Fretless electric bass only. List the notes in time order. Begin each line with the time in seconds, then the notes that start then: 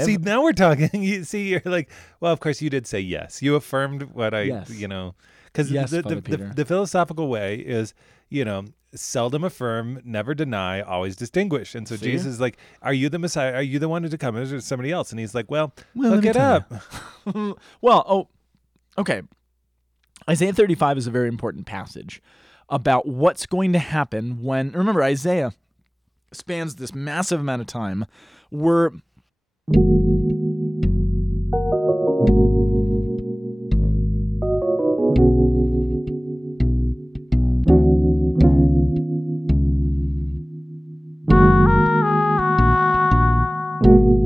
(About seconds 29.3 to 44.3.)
29.74 F#1
30.30 muted fretless electric bass stroke
30.83 F#1
32.27 G#1
33.18 muted fretless electric bass stroke
33.71 G#1
35.16 B1
36.07 muted fretless electric bass stroke
36.60 B1
37.15 muted fretless electric bass stroke
37.32 B1
37.68 D2
38.41 C#2
38.96 muted fretless electric bass stroke
39.49 C#2
41.30 F#1
41.86 muted fretless electric bass stroke
42.39 muted fretless electric bass stroke
42.58 A#1
42.94 muted fretless electric bass stroke
43.11 A#1
43.84 G#1